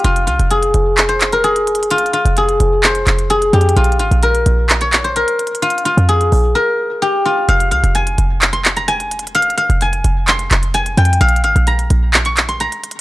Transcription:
Already playing: G4 A#4
0.04 F1 F4, closed hi-hat
0.16 closed hi-hat
0.27 C2 F4, closed hi-hat
0.39 F1, closed hi-hat
0.51 G#4, closed hi-hat
0.63 closed hi-hat
0.74 F1, closed hi-hat
0.97 clap, closed hi-hat
1.09 C5, closed hi-hat
1.21 clap, closed hi-hat
1.32 A#4, closed hi-hat
1.44 G#4, closed hi-hat
1.56 closed hi-hat
1.67 closed hi-hat
1.75 closed hi-hat
1.83 closed hi-hat
1.91 F4, closed hi-hat
1.98 closed hi-hat
2.06 closed hi-hat
2.13 F4, closed hi-hat
2.25 F1, closed hi-hat
2.37 G#4, closed hi-hat
2.49 closed hi-hat
2.60 F1, closed hi-hat
2.83 C5, clap, closed hi-hat
2.95 closed hi-hat
3.07 F1, clap, closed hi-hat
3.19 closed hi-hat
3.30 G#4, closed hi-hat
3.42 closed hi-hat
3.53 F2 G4, closed hi-hat
3.61 closed hi-hat
3.69 closed hi-hat
3.76 A#1 F4, closed hi-hat
3.84 closed hi-hat
3.92 closed hi-hat
3.99 G#1 F4, closed hi-hat
4.11 A#1, closed hi-hat
4.23 A#4, closed hi-hat
4.35 closed hi-hat
4.46 A#1, closed hi-hat
4.69 clap, closed hi-hat
4.81 C#5, closed hi-hat
4.93 clap, closed hi-hat
5.04 C5, closed hi-hat
5.16 A#4, closed hi-hat
5.28 closed hi-hat
5.39 closed hi-hat
5.47 closed hi-hat
5.55 closed hi-hat
5.62 F4, closed hi-hat
5.70 closed hi-hat
5.78 closed hi-hat
5.85 F4, closed hi-hat
5.97 F2, closed hi-hat
6.09 G#4, closed hi-hat
6.21 closed hi-hat
6.32 A#1, open hi-hat
6.55 A#4
7.02 G4
7.25 F4
7.49 F1 F5, closed hi-hat
7.60 closed hi-hat
7.71 C2 F5, closed hi-hat
7.84 F1, closed hi-hat
7.95 G#5, closed hi-hat
8.07 closed hi-hat
8.18 F1, closed hi-hat
8.42 clap, closed hi-hat
8.53 C6, closed hi-hat
8.65 clap, closed hi-hat
8.77 A#5, closed hi-hat
8.88 G#5, closed hi-hat
9.00 closed hi-hat
9.11 closed hi-hat
9.19 closed hi-hat
9.27 closed hi-hat
9.35 F5, closed hi-hat
9.42 closed hi-hat
9.50 closed hi-hat
9.57 F5, closed hi-hat
9.70 F1, closed hi-hat
9.81 G#5, closed hi-hat
9.93 closed hi-hat
10.04 F1, closed hi-hat
10.28 C6, clap, closed hi-hat
10.39 closed hi-hat
10.51 F1, clap, closed hi-hat
10.63 closed hi-hat
10.74 G#5, closed hi-hat
10.86 closed hi-hat
10.97 F2 G5, closed hi-hat
11.05 closed hi-hat
11.13 closed hi-hat
11.21 A#1 F5, closed hi-hat
11.29 closed hi-hat
11.36 closed hi-hat
11.44 G#1 F5, closed hi-hat
11.56 A#1, closed hi-hat
11.67 A#5, closed hi-hat
11.79 closed hi-hat
11.90 A#1, closed hi-hat
12.14 clap, closed hi-hat
12.25 C#6, closed hi-hat
12.37 clap, closed hi-hat
12.49 C6, closed hi-hat
12.60 A#5, closed hi-hat
12.72 closed hi-hat
12.84 closed hi-hat
12.91 closed hi-hat

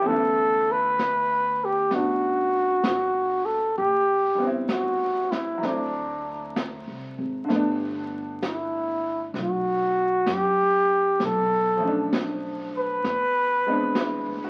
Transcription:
Already playing: F4
0.01 E3 B3
0.06 D2 C#4 A4, brush sweep
0.12 E4
0.72 B4
0.99 brush sweep, snare, hi-hat pedal
1.65 G4
1.91 A1 B3 D4 F#4, brush sweep, snare
2.84 G1, brush sweep, snare, hi-hat pedal
3.45 A4
3.76 A1 G4, brush sweep
4.35 G3 B3
4.42 C4 E4
4.69 F#4, brush sweep, snare, hi-hat pedal
5.31 E4, snare
5.58 F#3
5.62 D2 A3 C4 D4, brush sweep, snare
5.69 E4
6.56 brush sweep, snare, hi-hat pedal
6.87 C2
7.18 G#1
7.44 D3 A3
7.50 G1 B3, brush sweep, snare
7.56 D4
8.42 E4, brush sweep, snare, hi-hat pedal
9.34 B1, brush sweep, snare
9.43 F#4
10.26 F#2, brush sweep, snare, hi-hat pedal
10.33 G4
11.20 B1, brush sweep, snare
11.25 A4
11.77 F3 A3
11.84 C#4 D4
12.13 brush sweep, snare, hi-hat pedal
12.78 B4
13.04 E2, brush sweep, snare
13.67 G#3 B3 C4 D4
13.95 E4, brush sweep, snare, hi-hat pedal
14.28 D2
14.44 F#4

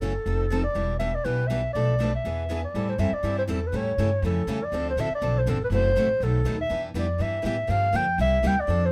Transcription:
Already playing: F#1 A4
0.01 C#3 E3 F#3 A3 C#4 E4 F#4 A4
0.26 F1 F3 C4 D#4 A4
0.50 F3 C4 D#4 A4
0.64 D5
0.75 E1 E3 G3 B3 D4 E4 G4 B4
0.99 E3 G3 B3 D4 E4 G4 B4 E5
1.15 D5
1.24 B1 E3 G3 B3 D4 E4 G4 B4
1.47 E3 G3 B3 D4 E4 G4 E5
1.51 B4
1.73 B1 B2 F3 A3 D4 A4 B4 D5
2.01 B2 F3 A3 D4 A4 B4
2.15 E5
2.25 E2 E3 B3 D4 G#4 B4
2.49 E3 B3 D4 G#4 B4
2.64 D5
2.74 A2 E3 G3 C4 E4 A4
2.89 C5
2.98 F#2 E3 G3 C4 E4 A4 E5
3.12 D5, muted upright bass stroke
3.23 G2 E3 G3 C4 E4 A4
3.38 C5
3.48 E2 E3 G3 C4 E4 A4
3.67 B4
3.72 A2 C#3 E3 G3 A3 C#4 E4 G4 A4
3.77 C#5
3.98 G2 C#3 E3 G3 A3 C#4 E4 G4 A4
4.22 F2 C#3 E3 G3 A3 C#4 E4 G4 A4
4.47 E2 C#3 E3 G3 A3 C#4 E4 G4 A4
4.64 D5
4.72 D2 D3 F3 C4 D4 A4
4.90 C5
4.96 A1 D3 F3 C4 D4 A4
5.00 E5
5.11 muted upright bass stroke
5.15 D5
5.21 B1 D3 F3 C4 D4 A4
5.38 C5
5.46 G1 D3 F3 C4 D4 A4
5.64 B4
5.70 F#1 C3 E3 F#3 A3 C4 E4 F#4 A4
5.75 C5
5.95 A1 C3 E3 F#3 A3 C4 E4 F#4 A4
6.20 B1 B2 D#3 F#3 A3 B3 D#4 F#4 A4
6.44 D#2 B2 D#3 F#3 A3 B3 D#4 F#4 A4
6.61 E5
6.70 E2 E3 G3 B3 D4 E4 G4 B4
6.94 F2 E3 G3 B3 D4 E4 G4 B4
6.98 D5
7.18 G2 E3 G3 B3 D4 E4 G4 B4 E5
7.42 A2 E3 G3 B3 D4 E4 B4 E5
7.46 G4
7.67 G2 D3 F3 A#3 D4 G4 F5
7.92 F2 D3 F3 A#3 D4 G4 G5
8.18 C2 C3 G3 A#3 E4 G4 E5
8.43 D2 C3 G3 A#3 E4 G4
8.47 G5
8.60 D5
8.67 F2 F3 C4 D4 A4
8.85 C5

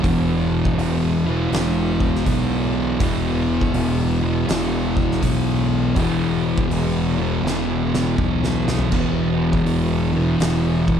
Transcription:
0.02 E1 E2 B2 E3, kick, open hi-hat
0.65 kick
0.77 E1, open hi-hat
1.26 E2 B2 E3
1.52 E1, snare, open hi-hat
2.00 kick
2.15 snare
2.26 B1, kick, open hi-hat
3.00 E1 E2 B2 E3, kick, open hi-hat
3.61 kick
3.74 E1, open hi-hat
4.21 E2 B2 E3
4.48 E1, snare, open hi-hat
4.97 kick
5.12 snare
5.22 B1, kick, open hi-hat
5.95 E1 E2 B2 E3, kick, open hi-hat
6.58 kick
6.70 E1, open hi-hat
7.18 E2 B2 E3
7.43 E1, snare
7.95 snare
8.18 B1, kick, mid tom
8.44 snare
8.68 snare
8.79 floor tom
8.91 E1 E2 B2 E3, kick, crash
9.53 kick
9.66 E1, open hi-hat
10.13 E2 B2 E3
10.40 E1, snare, open hi-hat
10.88 kick

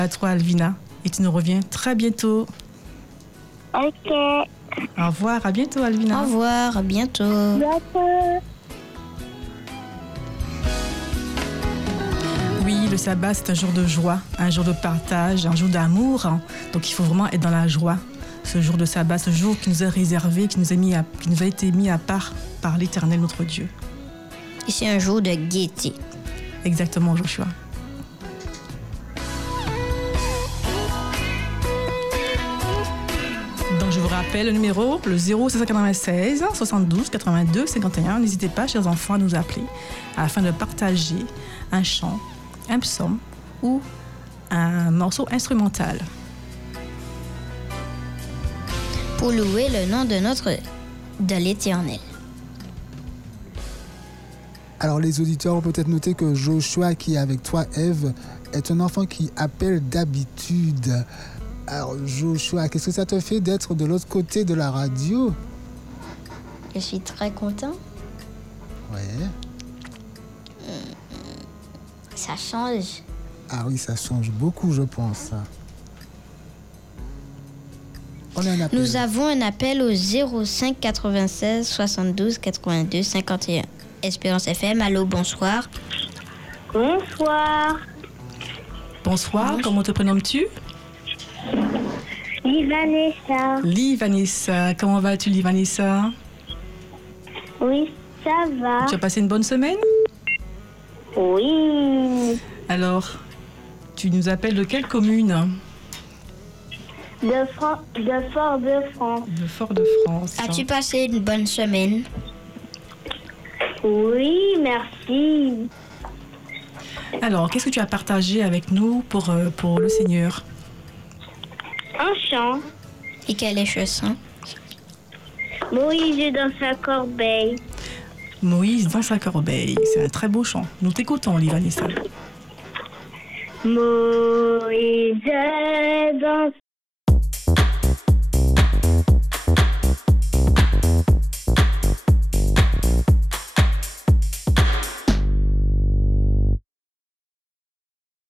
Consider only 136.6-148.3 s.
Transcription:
137.08 C2, kick, cabasa
137.23 cabasa
137.33 open hi-hat, cabasa
137.47 E2, cabasa
137.58 kick, clap, cabasa
137.73 cabasa
137.83 C2, open hi-hat, cabasa
137.98 cabasa
138.08 kick, cabasa
138.23 cabasa
138.33 C2, open hi-hat, cabasa
138.48 cabasa
138.58 kick, clap, cabasa
138.72 G1, cabasa
138.83 E2, open hi-hat, cabasa
138.98 cabasa
139.08 C2, kick, cabasa
139.23 cabasa
139.33 clap, open hi-hat, cabasa
139.47 E2, cabasa
139.58 kick, clap, cabasa
139.73 cabasa
139.83 C2, open hi-hat, cabasa
139.98 cabasa
140.08 kick, cabasa
140.22 open hi-hat, cabasa
140.33 C2, open hi-hat, cabasa
140.47 kick, cabasa
140.57 kick, clap, cabasa
140.72 G1, cabasa
140.83 E2, open hi-hat, cabasa
140.98 cabasa
141.08 G1, kick, cabasa
141.23 cabasa
141.33 open hi-hat, cabasa
141.47 A#1, cabasa
141.58 kick, clap, cabasa
141.73 cabasa
141.83 G1, open hi-hat, cabasa
141.97 cabasa
142.08 kick, cabasa
142.22 cabasa
142.33 G1, open hi-hat, cabasa
142.47 cabasa
142.57 kick, clap, cabasa
142.72 D1, cabasa
142.83 A#1, open hi-hat, cabasa
142.98 cabasa
143.08 kick, cabasa
143.22 cabasa
143.32 clap, open hi-hat, cabasa
143.47 cabasa
143.58 kick, clap, cabasa
143.72 cabasa
143.83 open hi-hat, cabasa
143.98 cabasa
144.08 kick, cabasa
144.22 open hi-hat, cabasa
144.33 open hi-hat, cabasa
144.47 kick, cabasa
144.58 kick, clap, cabasa
144.73 cabasa
144.83 open hi-hat, cabasa
144.98 cabasa
145.08 G1, snare

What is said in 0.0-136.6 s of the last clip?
à toi, Alvina. Et tu nous reviens très bientôt. Ok. Au revoir, à bientôt, Au Alvina. revoir, à bientôt. Bientôt. Oui, le sabbat, c'est un jour de joie, un jour de partage, un jour d'amour. Donc il faut vraiment être dans la joie. Ce jour de sabbat, ce jour qui nous est réservé, qui nous, est mis à- qui nous a été mis à part par l'Éternel, notre Dieu. Et c'est un jour de gaieté. Exactement, Joshua. Rappelle le numéro, le 0796 72 82 51. N'hésitez pas, chers enfants, à nous appeler afin de partager un chant, un psaume ou un morceau instrumental. Pour louer le nom de notre de l'Éternel. Alors les auditeurs ont peut-être noté que Joshua qui est avec toi, Eve, est un enfant qui appelle d'habitude. Alors Joshua, qu'est-ce que ça te fait d'être de l'autre côté de la radio? Je suis très content. Ouais. Ça change. Ah oui, ça change beaucoup, je pense. On a un appel. Nous avons un appel au 05 96 72 82 51. Espérance FM, allô, bonsoir. Bonsoir. Bonsoir, comment te prénommes-tu? Vanessa. Lee Vanessa. Comment vas-tu, Lee Vanessa? Oui, ça va. Tu as passé une bonne semaine? Oui. Alors, tu nous appelles de quelle commune? De, Fran- de Fort-de-France. De Fort-de-France. As-tu passé une bonne semaine? Oui, merci. Alors, qu'est-ce que tu as partagé avec nous pour, euh, pour le Seigneur? Un chant. Et quelle est chanson Moïse est dans sa corbeille. Moïse dans sa corbeille. C'est un très beau chant. Nous t'écoutons, Lee Vanessa. Moïse dans